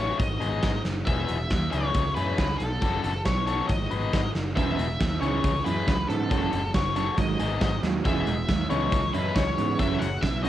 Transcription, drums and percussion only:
0.19 kick, closed hi-hat
0.41 closed hi-hat
0.63 kick, snare, closed hi-hat
0.85 snare, closed hi-hat
1.07 kick, closed hi-hat
1.28 closed hi-hat
1.50 kick, snare, closed hi-hat
1.72 closed hi-hat
1.94 kick, closed hi-hat
2.16 closed hi-hat
2.38 kick, snare, closed hi-hat
2.60 closed hi-hat
2.82 kick, closed hi-hat
3.04 closed hi-hat
3.25 kick, snare, closed hi-hat
3.47 closed hi-hat
3.69 kick, closed hi-hat
3.91 closed hi-hat
4.13 kick, snare, closed hi-hat
4.35 snare, closed hi-hat
4.57 kick, closed hi-hat
4.79 closed hi-hat
5.01 kick, snare, closed hi-hat
5.23 closed hi-hat
5.44 kick, closed hi-hat
5.66 closed hi-hat
5.88 kick, snare, closed hi-hat
6.10 closed hi-hat
6.31 kick, closed hi-hat
6.53 closed hi-hat
6.74 kick, snare, closed hi-hat
6.96 closed hi-hat
7.18 kick, closed hi-hat
7.40 closed hi-hat
7.61 kick, snare, closed hi-hat
7.83 snare, closed hi-hat
8.05 kick, closed hi-hat
8.27 closed hi-hat
8.48 kick, snare, closed hi-hat
8.70 closed hi-hat
8.92 kick, closed hi-hat
9.14 closed hi-hat
9.36 kick, snare, closed hi-hat
9.58 closed hi-hat
9.79 kick, closed hi-hat
10.02 closed hi-hat
10.23 kick, snare, closed hi-hat
10.45 closed hi-hat

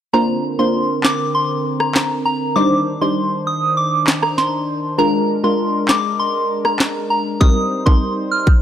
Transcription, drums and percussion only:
1.04 snare, clap
1.80 cross-stick
1.95 snare, clap
4.07 snare, clap
4.23 cross-stick
4.38 snare
5.89 snare, clap
6.65 cross-stick
6.80 snare, clap
7.41 kick
7.87 kick
8.47 kick

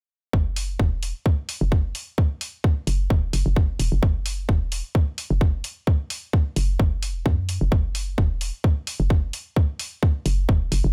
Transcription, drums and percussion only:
0.33 kick
0.56 open hi-hat
0.80 kick
1.03 open hi-hat
1.26 kick
1.49 open hi-hat
1.72 kick
1.95 open hi-hat
2.18 kick
2.41 open hi-hat
2.64 kick
2.87 open hi-hat
3.10 kick
3.33 open hi-hat
3.56 kick
3.80 open hi-hat
4.03 kick
4.26 open hi-hat
4.49 kick
4.72 open hi-hat
4.95 kick
5.18 open hi-hat
5.41 kick
5.64 open hi-hat
5.87 kick
6.10 open hi-hat
6.33 kick
6.56 open hi-hat
6.79 kick
7.03 open hi-hat
7.26 kick
7.49 open hi-hat
7.72 kick
7.95 open hi-hat
8.18 kick
8.41 open hi-hat
8.64 kick
8.87 open hi-hat
9.10 kick
9.33 open hi-hat
9.56 kick
9.79 open hi-hat
10.03 kick
10.26 open hi-hat
10.49 kick
10.72 open hi-hat

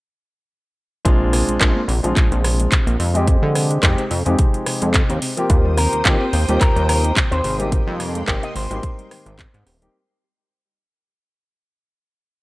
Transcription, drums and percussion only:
1.05 kick, closed hi-hat
1.33 cross-stick, open hi-hat
1.49 closed hi-hat
1.61 kick, clap, closed hi-hat, cowbell
1.89 open hi-hat
2.04 closed hi-hat
2.16 kick, clap, closed hi-hat
2.32 closed hi-hat
2.44 cross-stick, open hi-hat
2.60 closed hi-hat
2.72 kick, clap, closed hi-hat
2.87 closed hi-hat
3.00 open hi-hat
3.15 closed hi-hat
3.27 kick, closed hi-hat
3.55 cross-stick, open hi-hat
3.71 closed hi-hat
3.83 kick, clap, closed hi-hat, cowbell
3.98 closed hi-hat
4.11 open hi-hat
4.26 closed hi-hat
4.39 kick, closed hi-hat
4.54 closed hi-hat
4.66 cross-stick, open hi-hat
4.82 closed hi-hat
4.94 kick, clap, closed hi-hat
5.10 closed hi-hat
5.22 open hi-hat
5.37 closed hi-hat
5.50 kick, closed hi-hat
5.78 cross-stick, open hi-hat
5.93 closed hi-hat
6.05 kick, clap, closed hi-hat, cowbell
6.33 open hi-hat
6.49 closed hi-hat
6.61 kick, clap, closed hi-hat
6.77 closed hi-hat
6.89 cross-stick, open hi-hat
7.04 closed hi-hat
7.17 kick, clap, closed hi-hat
7.32 closed hi-hat
7.44 open hi-hat
7.60 closed hi-hat
7.72 kick, closed hi-hat
8.00 cross-stick, open hi-hat
8.15 closed hi-hat
8.28 kick, clap, closed hi-hat, cowbell
8.43 closed hi-hat
8.56 open hi-hat
8.71 closed hi-hat
8.83 kick, closed hi-hat
8.99 closed hi-hat
9.11 cross-stick, open hi-hat
9.26 closed hi-hat
9.39 kick, clap, closed hi-hat
9.54 closed hi-hat
9.67 open hi-hat
9.82 closed hi-hat

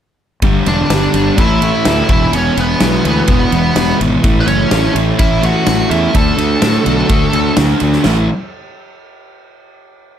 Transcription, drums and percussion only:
0.42 kick, ride
0.66 ride
0.90 snare, ride
1.14 ride
1.38 kick, ride
1.62 ride
1.85 snare, ride
2.09 kick, ride
2.33 ride
2.57 ride
2.80 snare, ride
3.05 ride
3.28 kick, ride
3.52 ride
3.76 snare, ride
4.01 ride
4.24 kick, ride
4.48 ride
4.71 snare, ride
4.96 ride
5.19 kick, ride
5.43 ride
5.67 snare, ride
5.91 ride
6.15 kick, ride
6.38 ride
6.62 snare, ride
6.86 ride
7.09 kick, ride
7.33 ride
7.57 snare, ride
7.80 ride
7.92 snare
8.04 snare, china

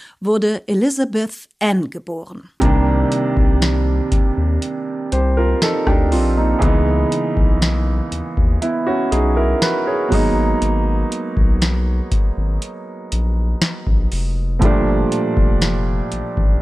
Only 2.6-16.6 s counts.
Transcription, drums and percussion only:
2.62 kick, closed hi-hat
3.12 closed hi-hat
3.37 kick
3.62 snare, closed hi-hat
4.12 kick, closed hi-hat
4.62 closed hi-hat
5.12 closed hi-hat
5.62 snare, closed hi-hat
5.87 kick, cross-stick
6.12 open hi-hat
6.62 kick, closed hi-hat
7.12 closed hi-hat
7.37 kick
7.62 snare, closed hi-hat
8.12 closed hi-hat
8.37 kick
8.62 closed hi-hat
9.12 closed hi-hat
9.62 snare, closed hi-hat
10.12 kick, open hi-hat
10.62 closed hi-hat
11.12 closed hi-hat
11.37 kick
11.62 snare, closed hi-hat
12.12 kick, closed hi-hat
12.62 closed hi-hat
13.12 closed hi-hat
13.62 snare, closed hi-hat
13.87 kick
14.12 open hi-hat
14.62 kick, closed hi-hat
15.12 closed hi-hat
15.37 kick
15.62 snare, closed hi-hat
16.12 closed hi-hat
16.37 kick

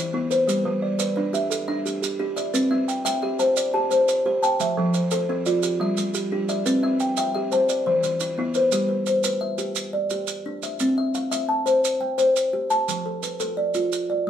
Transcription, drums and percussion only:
0.31 maracas
0.49 maracas
0.99 maracas
1.34 maracas
1.51 maracas
1.86 maracas
2.03 maracas
2.37 maracas
2.54 maracas
2.89 maracas
3.06 maracas
3.39 maracas
3.57 maracas
3.91 maracas
4.08 maracas
4.43 maracas
4.60 maracas
4.94 maracas
5.11 maracas
5.46 maracas
5.63 maracas
5.97 maracas
6.14 maracas
6.49 maracas
6.66 maracas
7.00 maracas
7.17 maracas
7.52 maracas
7.69 maracas
8.03 maracas
8.20 maracas
8.54 maracas
8.72 maracas
9.06 maracas
9.24 maracas
9.58 maracas
9.75 maracas
10.10 maracas
10.27 maracas
10.63 maracas
10.80 maracas
11.15 maracas
11.32 maracas
11.67 maracas
11.85 maracas
12.19 maracas
12.36 maracas
12.71 maracas
12.89 maracas
13.23 maracas
13.40 maracas
13.74 maracas
13.92 maracas

